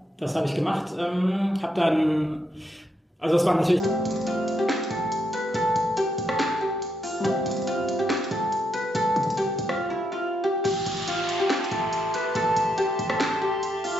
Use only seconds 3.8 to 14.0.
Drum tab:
CC |------------------------------------------------------------------------------------------------|------------------------------------------------------------------------------------------------|------------------------------------------------------------------------------------------------|------------------------------------------------------------------------------------------------|
HH |x-----------x--x--x--x--x-----------x-----------x---x---x---x-----------x-----------x-----------|x-----------x-----------x-----------x-----------x-----------------------x-----------o-----------|x-----------x--x--x--x--x-----------x-----------x---x---x---x-----------x-----------x-----------|x-----------x---x---x---x-----------x-----------------------------------------------------------|
CP |------------------------------------------------x-----------------------------------------------|------------------------------------------------x-----------------------------------------------|------------------------------------------------x-----------------------------------------------|------------------------------------------------------------------------------------------------|
SD |------------------------------------------------o-----------------------------------------------|------------------------------------------r-----o-----------------------------------------------|------------------------------------------------o-----------------------------------------------|------------------------------------------r-----------------------------------------------------|

CC |x-----------------------------------------------------------------------------------------------|------------------------------------------------------------------------------------------------|
HH |x-----------x--x--x--x--x-----------x-----------x---x---x---x-----------x-----------x-----------|x-----------x-----------x-----------x-----------x-----------------------x-----------o-----------|
CP |------------------------------------------------x-----------------------------------------------|------------------------------------------------x-----------------------------------------------|
SD |------------------------------------------------o-----------------------------------------------|------------------------------------------r-----o-----------------------------------------------|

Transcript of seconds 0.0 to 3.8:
das habe ich gemacht. Ähm, habe dann, also das war natürlich